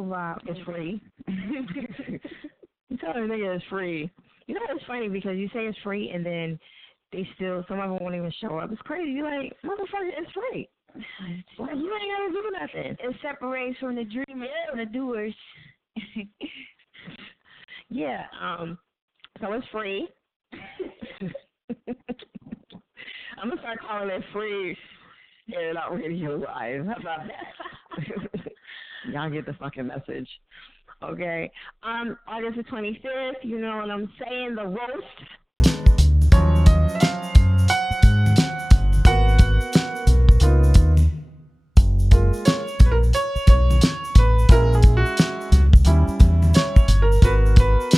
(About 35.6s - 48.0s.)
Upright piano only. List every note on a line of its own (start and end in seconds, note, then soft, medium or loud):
35.60 35.94 G#3 medium
35.60 35.94 B3 medium
35.60 35.94 D4 medium
36.32 39.01 F3 medium
36.32 39.01 F#3 medium
36.32 39.01 C#4 medium
36.32 36.64 C#5 medium
36.66 36.93 D#5 medium
36.95 37.00 E5 medium
37.01 37.71 F5 medium
37.70 39.05 F#5 loud
39.06 40.38 A#3 medium
39.06 40.38 B3 medium
39.06 40.38 F#4 medium
39.06 40.04 F#5 loud
40.42 40.91 A#3 medium
40.42 40.91 B3 soft
40.42 40.91 D#4 soft
40.42 40.92 F4 medium
42.11 42.61 G#3 medium
42.11 42.61 A#3 soft
42.11 42.61 F4 medium
42.45 42.88 C#5 medium
42.86 42.90 B4 medium
42.92 42.97 A#4 medium
43.15 43.46 C#5 loud
43.49 44.19 C#5 loud
44.19 44.52 B4 medium
44.50 45.48 G#3 medium
44.50 45.48 C#4 medium
44.50 45.49 E4 medium
44.50 44.72 A#4 loud
44.75 44.97 G#4 medium
44.97 45.60 F#4 medium
45.86 46.85 G3 medium
45.86 46.85 C#4 medium
45.86 46.85 E4 medium
46.55 47.02 C#5 medium
47.02 47.21 A#4 medium
47.23 47.98 B3 medium
47.23 47.98 F#4 medium
47.23 47.98 A#4 medium
47.23 47.32 B4 medium
47.60 47.98 B4 medium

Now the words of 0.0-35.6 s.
vibe is free. you tell a nigga it's free. You know it's funny because you say it's free and then they still some of them won't even show up. It's crazy. You're like, motherfucker, it's free. Like, you ain't gotta do nothing. It separates from the dreamers and the doers. yeah. Um. So it's free. I'm gonna start calling it free. It Out Radio Live. How about that? Y'all get the fucking message. Okay. Um, August the 25th, you know what I'm saying? The roast